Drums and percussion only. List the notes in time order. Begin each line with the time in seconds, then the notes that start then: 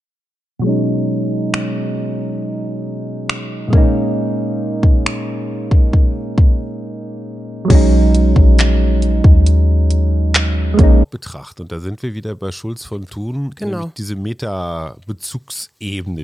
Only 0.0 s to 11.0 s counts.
1.54 finger snap
3.30 finger snap
3.73 kick
4.83 kick
5.06 finger snap
5.71 kick
5.93 kick
6.38 kick
7.70 kick, closed hi-hat, crash
8.15 closed hi-hat
8.36 kick
8.59 clap, closed hi-hat
9.02 closed hi-hat
9.24 kick
9.46 closed hi-hat
9.90 closed hi-hat
10.35 clap
10.79 kick, closed hi-hat